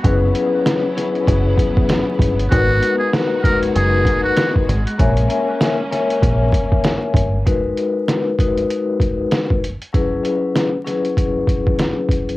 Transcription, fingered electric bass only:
X:1
M:4/4
L:1/16
Q:"Swing 16ths" 1/4=97
K:G#m
V:1 name="Fingered electric bass" clef=bass
F,,,2 z6 F,,,2 z4 =G,,,2 | G,,,2 z6 F,,,2 z4 G,,, z | A,,,2 z6 A,,,2 z4 =G,,,2 | z16 |
z16 |]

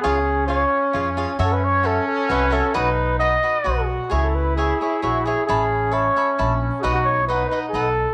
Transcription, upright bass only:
X:1
M:3/4
L:1/8
Q:1/4=133
K:C#m
V:1 name="Upright bass" clef=bass
C,,4 ^E,,2 | F,,4 =C,,2 | B,,,4 B,,,2 | C,,4 ^A,,,2 |
A,,,4 ^A,,,2 | B,,,4 B,,,2 |]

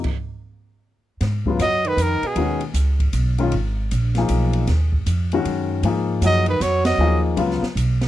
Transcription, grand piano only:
X:1
M:3/4
L:1/8
Q:"Swing" 1/4=156
K:Fm
V:1 name="Grand piano"
z6 | [K:G#dor] z [C,F,B,E] z4 | [D,G,CF] z4 [D,G,CE] | z3 [E,A,DG]3 |
z3 [D,G,CF]3 | [E,A,DG]2 [E,A,DG] z3 | [E,A,DG]2 [C,F,B,E] z3 |]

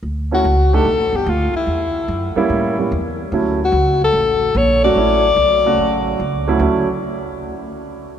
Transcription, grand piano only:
X:1
M:4/4
L:1/8
Q:"Swing" 1/4=146
K:D
V:1 name="Grand piano"
z [A,CEF] z [A,D_EG] z4 | z3 [G,_B,CE]2 [G,B,CE] z2 | [F,A,CE] z6 [F,A,CF] | [F,A,CE] z2 [C,F,A,F]3 z [D,,F,A,CE] |
[F,A,CE] z6 z |]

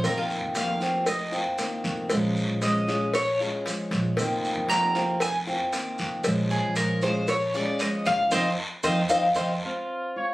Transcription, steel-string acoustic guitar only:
X:1
M:4/4
L:1/8
Q:1/4=116
K:Bbm
V:1 name="Steel-string acoustic guitar"
[E,B,CF]2 [E,B,CF] [B,CF] z [B,CF] [E,B,CF]2 | [F,A,DF]2 [F,A,DF] [A,DF] z [A,DF] [F,A,DF]2 | [E,B,CF]2 [E,B,CF] [B,CF] z [B,CF] [E,B,CF]2 | [F,A,DF]2 [F,A,DF] [A,DF] z [A,DF] [F,A,DF]2 |
[CEF] z [CEF] [CEF] [CEF] z3 |]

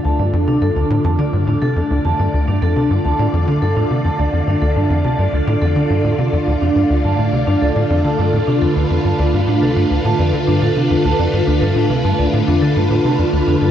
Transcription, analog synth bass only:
X:1
M:4/4
L:1/16
Q:1/4=105
K:Ddor
V:1 name="Analog synth bass" clef=bass
D,, G,, F,, C, G,, D,, A,, F,, D, G,, A,, C, F,, D,, F,, G,, | D,, G,, F,, C, G,, D,, A,, F,, D, G,, A,, C, F,, D,, F,, G,, | D,, G,, F,, C, G,, D,, A,, F,, D, G,, A,, C, F,, D,, F,, G,, | D,, G,, A,, C, G,, D,, A,, F,, D, G,, A,, C, F,, D,, F,, G,, |
D,, G,, A,, C, G,, D,, A,, F,, D, G,, A,, C, F,, D,, F,, G,, | D,, G,, A,, C, G,, D,, A,, F,, D, G,, A,, C, F,, D,, F,, G,, |]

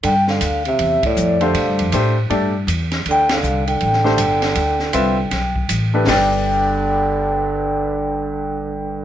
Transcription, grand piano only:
X:1
M:4/4
L:1/8
Q:"Swing" 1/4=159
K:Gmix
V:1 name="Grand piano"
z6 z [A,DGc]- | [A,DGc]2 [A,DGc] z [A,DGd] z3 | z4 z [A,DGc] z2 | z2 [CFBe] z4 [A,DGB] |
[G,,G,DBd]8- | [G,,G,DBd]8 |]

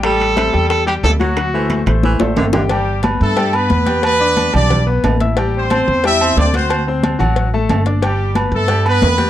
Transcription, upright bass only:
X:1
M:4/4
L:1/8
Q:1/4=180
K:G
V:1 name="Upright bass" clef=bass
A,,,3 E,,3 D,,2- | D,,3 A,,,2 A,,, G,,,2- | G,,,3 G,,3 E,,2- | E,,3 B,,,3 A,,,2- |
A,,,3 E,,3 D,,2- | D,,3 A,,,3 G,,,2- | G,,,3 G,,3 E,,2 |]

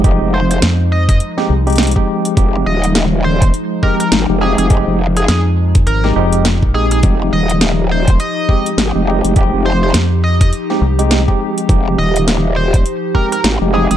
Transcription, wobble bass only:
X:1
M:4/4
L:1/16
Q:"Swing 16ths" 1/4=103
K:Fm
V:1 name="Wobble bass" clef=bass
F,,, F,,,3 z12 | F,,,2 E,,,6 z4 A,,, F,,,2 F,,,- | F,,, F,,,3 z12 | F,,,2 E,,,6 z4 A,,, F,,,2 F,,,- |
F,,, F,,,3 z12 | F,,,2 E,,,6 z4 A,,, F,,,2 F,,, |]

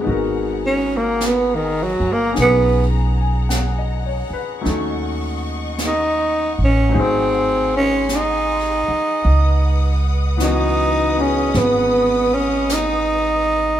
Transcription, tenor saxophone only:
X:1
M:4/4
L:1/16
Q:"Swing" 1/4=52
K:G#m
V:1 name="Tenor saxophone"
z2 C A, B, D, F, A, B,2 z6 | z4 D2 C2 ^B,2 C2 D4- | D2 z2 D2 C2 B,2 C2 D4 |]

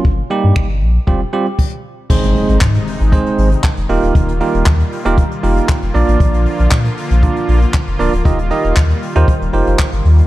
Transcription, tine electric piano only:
X:1
M:4/4
L:1/16
Q:1/4=117
K:Fmix
V:1 name="Tine electric piano"
z2 [G,B,EG]3 z3 [G,CFG] z [G,CFG] z4 z | [K:Eb] [A,CEAc]4 z4 [A,CEAc]3 z3 [B,EFGB]2- | [B,EFGB] z [B,EFGB]2 z3 [B,EFGB] z2 [B,EFGB]3 z [B,DFBd]2- | [B,DFBd]4 z4 [B,DFBd]3 z3 [B,DFBd] z |
[EFGBe] z [EFGBe]2 z3 [EFGBc] z2 [EFGBc]3 z3 |]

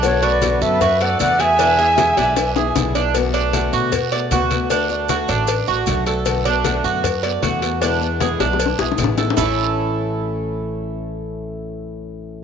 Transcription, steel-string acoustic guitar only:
X:1
M:4/4
L:1/8
Q:1/4=154
K:A
V:1 name="Steel-string acoustic guitar"
[B,,D,A,B,F] [A,B,F] [B,,D,A,B,F]2 z [A,B,F] [B,,D,A,B,F] [A,B,F] | [B,,D,G,B,E] [G,B,E] [B,,D,G,B,E]2 z [G,B,E] [B,,D,G,B,E] [G,B,E] | [B,,D,A,B,F] [A,B,F] [B,,D,A,B,F]2 z [A,B,F] [B,,D,A,B,F] [A,B,F] | [D,A,DF] [A,DF] [D,A,DF]2 z [A,DF] [D,A,DF] [A,DF] |
[B,,D,A,B,F] [A,B,F] [B,,D,A,B,F]2 z [A,B,F] [B,,D,A,B,F] [A,B,F] | [B,,D,G,B,E] [G,B,E] [B,,D,G,B,E]2 z [G,B,E] [B,,D,G,B,E] [G,B,E] | [A,,E,A,CE]8- | [A,,E,A,CE]8 |]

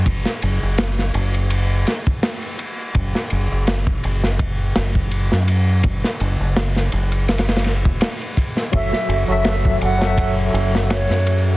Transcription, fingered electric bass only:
X:1
M:4/4
L:1/16
Q:"Swing 16ths" 1/4=83
K:F#m
V:1 name="Fingered electric bass" clef=bass
F,,, z F,,, F,,,3 F,,,4 z6 | F,,, z F,,, F,,,3 F,,,4 F,,,3 F,,3 | F,,, z F,,, F,,,3 F,,,4- F,,, E,,, z4 | F,,, z F,,, F,,,3 F,,,4 F,,,3 F,,3 |]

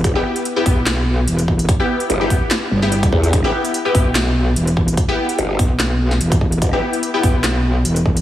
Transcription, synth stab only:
X:1
M:4/4
L:1/16
Q:"Swing 16ths" 1/4=146
K:Em
V:1 name="Synth stab"
z [B,EG]4 [B,EG] z8 z2 | z [B,EG]4 [B,EG] z4 z [B,EG] z4 | z [B,EG]4 [B,EG] z8 z2 | z [B,EG]4 z8 z3 |
z [B,EG]4 [B,EG] z8 z2 |]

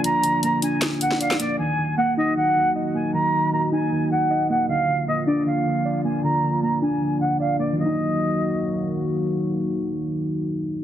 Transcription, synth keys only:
X:1
M:4/4
L:1/8
Q:1/4=155
K:Ebm
V:1 name="Synth keys"
[=D,B,=d] D, B, =D D, D, d B, | E, E, B, E E, E, e B, | E, E, B, E E, E, e B, | =D, D, B, =D D, D, =d B, |
=D, D, B, =D D, D, =d B, | [E,G,B,E]8- | [E,G,B,E]8 |]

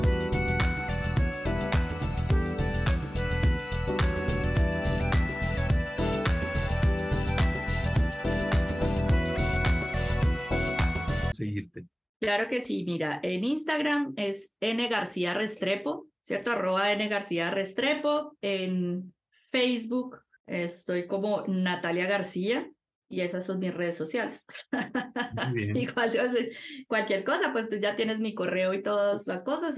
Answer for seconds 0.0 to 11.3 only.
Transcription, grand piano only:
X:1
M:4/4
L:1/16
Q:"Swing 16ths" 1/4=106
K:Edor
V:1 name="Grand piano"
[G,B,DF]8- [G,B,DF]2 [G,B,DE] z4 z | [G,B,DA]8- [G,B,DA]2 z [G,B,DF]4- [G,B,DF] | [G,B,DE]8- [G,B,DE]2 [G,B,DE] z4 z | [G,B,DG]8- [G,B,DG]2 [G,B,DE]4 [G,B,DE]2 |
[F,B,CE]8- [F,B,CE]2 [F,B,CE] z4 z |]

